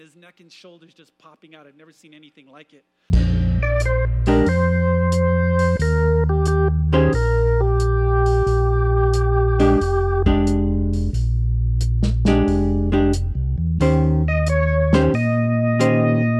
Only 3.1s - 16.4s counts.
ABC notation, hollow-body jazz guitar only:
X:1
M:4/4
L:1/8
Q:"Swing" 1/4=90
K:Bbmix
V:1 name="Hollow-body jazz guitar"
z3 [A,DG] z4 | z3 [E,_DGc] z4 | z3 [A,DG] z [A,DG]3 | z3 [A,DG]2 [A,DG] z2 |
[E,_DGc] z2 [E,DGc] z2 [E,DGc] z |]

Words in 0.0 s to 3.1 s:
his neck and shoulders just popping out. I've never seen anything like it.